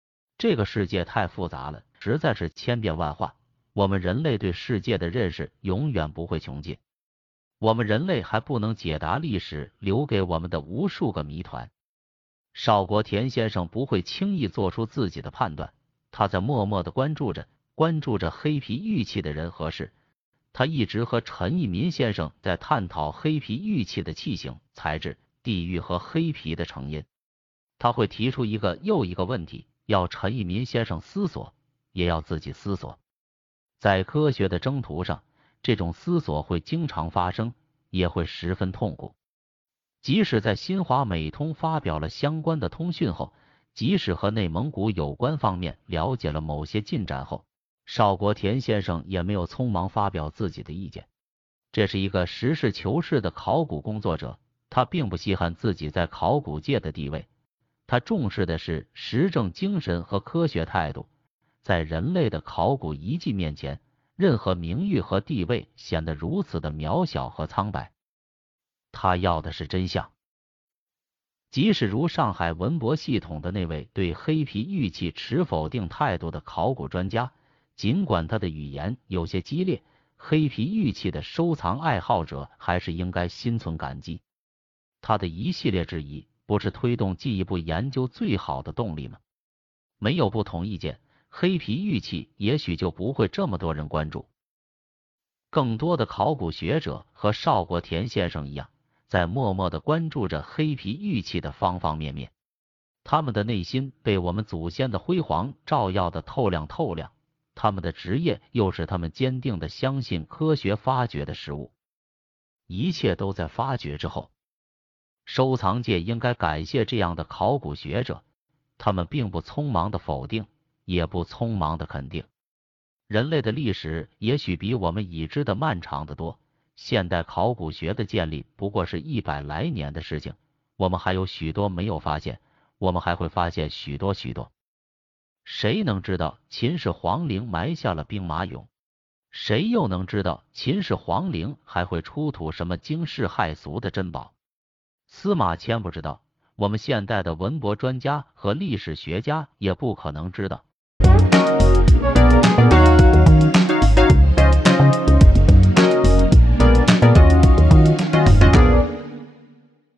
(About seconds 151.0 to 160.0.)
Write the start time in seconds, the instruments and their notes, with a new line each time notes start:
Already playing: string machine C#3 F#3 A#3 D#4
151.04 fm bass F#2, horn section F#3 F#4, kick, closed hi-hat
151.19 closed hi-hat
151.32 analog polysynth C#4 F#4 A#4 D#5, snare, clap, closed hi-hat
151.47 closed hi-hat
151.60 fm bass F1, open hi-hat
151.75 closed hi-hat
151.88 fm bass A#1, string machine B2 G#3 D4, kick, closed hi-hat
152.02 horn section C#4 C#5
152.15 fm bass A#1, analog polysynth B3 G#4 A#4 D5, closed hi-hat
152.30 horn section A#3 A#4, closed hi-hat
152.43 fm bass A#2, horn section G#3 G#4, snare, clap, closed hi-hat
152.58 fm bass A#2, analog polysynth B3 G#4 A#4 D5
152.71 fm bass D#2, string machine D#3 F#3 C#4 F5, horn section F#3 F#4, analog polysynth D#4 F#4 C#5 F5, closed hi-hat
152.86 closed hi-hat
152.99 kick, closed hi-hat
153.13 fm bass D#2, closed hi-hat
153.26 fm bass D#3, kick, closed hi-hat
153.41 closed hi-hat
153.54 snare, clap, closed hi-hat
153.69 analog polysynth D#4 F#4 C#5 F5, closed hi-hat
153.82 fm bass G#1, open hi-hat
153.97 analog polysynth D#4 F#4 C#5 F5, closed hi-hat
154.10 fm bass C#2, string machine C#3 F3 D#4 C5, kick, closed hi-hat
154.37 fm bass C#2, analog polysynth C#4 F4 C5 D#5, closed hi-hat
154.53 closed hi-hat
154.65 fm bass C#3, analog polysynth C#4 F4 C5 D#5, snare, clap, closed hi-hat
154.80 fm bass C#3
154.93 closed hi-hat
155.08 fm bass C#2, closed hi-hat
155.21 fm bass F#1, string machine F#3 A#3, kick, closed hi-hat
155.35 fm bass F#1, closed hi-hat
155.49 fm bass F#2, kick, closed hi-hat
155.63 closed hi-hat
155.76 analog polysynth C#4 F#4 A#4 C#5, snare, clap, closed hi-hat
155.83 analog polysynth D#5
155.91 closed hi-hat
156.04 fm bass F1, open hi-hat
156.19 closed hi-hat
156.32 fm bass A#1, string machine B2 G#3 D4, kick, closed hi-hat
156.60 fm bass A#1, analog polysynth B3 G#4 A#4 D5, closed hi-hat
156.75 closed hi-hat
156.88 fm bass A#2, snare, clap, closed hi-hat
157.02 fm bass A#2, analog polysynth B3 G#4 A#4 D5, closed hi-hat
157.15 fm bass D#2, string machine D#3 F#3 C#4 F5, analog polysynth C#4 F4 F#4 D#5, kick, closed hi-hat
157.30 closed hi-hat
157.43 kick, closed hi-hat
157.58 fm bass D#2, closed hi-hat
157.71 fm bass D#3, kick, closed hi-hat
157.86 closed hi-hat
157.99 snare, closed hi-hat
158.13 analog polysynth C#4 F4 F#4 D#5, closed hi-hat, high tom
158.26 fm bass F1, mid tom, open hi-hat
158.41 analog polysynth C#4 F4 F#4 D#5, closed hi-hat, floor tom
158.54 fm bass A#1, string machine D3 A#3 B3 G#4, horn section F3 D4 G#4, analog polysynth B3 G#4 A#4 D5, kick, clap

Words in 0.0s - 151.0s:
这个世界太复杂了，实在是千变万化。我们人类对世界的认识永远不会穷尽。我们人类还不能解答历史留给我们的无数个谜团。邵国田先生不会轻易做出自己的判断，他在默默的关注着，关注着黑皮玉器的人和事。他一直和陈一民先生在探讨黑皮玉器的器型、材质、地域和黑皮的成因。他会提出一个又一个问题，要陈一民先生思索，也要自己思索。在科学的征途上，这种思索会经常发生，也会十分痛苦。即使在新华美通发表了相关的通讯后，即使和内蒙古有关方面了解了某些进展后。邵国田先生也没有匆忙发表自己的意见。这是一个实事求是的考古工作者，他并不稀罕自己在考古界的地位，他重视的是实证精神和科学态度。在人类的考古遗迹面前，任何名誉和地位显得如此的渺小和苍白。他要的是真相。即使如上海文博系统的那位对黑皮玉器持否定态度的考古专家。尽管他的语言有些激烈，黑皮玉器的收藏爱好者还是应该心存感激。他的一系列质疑，不是推动进一步研究最好的动力吗？没有不同意见，黑皮玉器也许就不会这么多人关注。更多的考古学者和邵国田先生一样，在默默的关注着黑皮玉器的方方面面。他们的内心被我们祖先的辉煌照耀的透亮透亮。他们的职业又是他们坚定的相信科学发掘的事物，一切都在发掘之后。收藏界应该感谢这样的考古学者，他们并不匆忙的否定，也不匆忙的肯定。人类的历史也许比我们已知的漫长的多，现代考古学的建立不过是一百来年的事情，我们还有许多没有发现，我们还会发现许多许多。谁能知道秦始皇陵埋下了兵马俑？谁又能知道秦始皇陵还会出土什么惊世骇俗的珍宝？司马迁不知道，我们现代的文博专家和历史学家也不可能知道。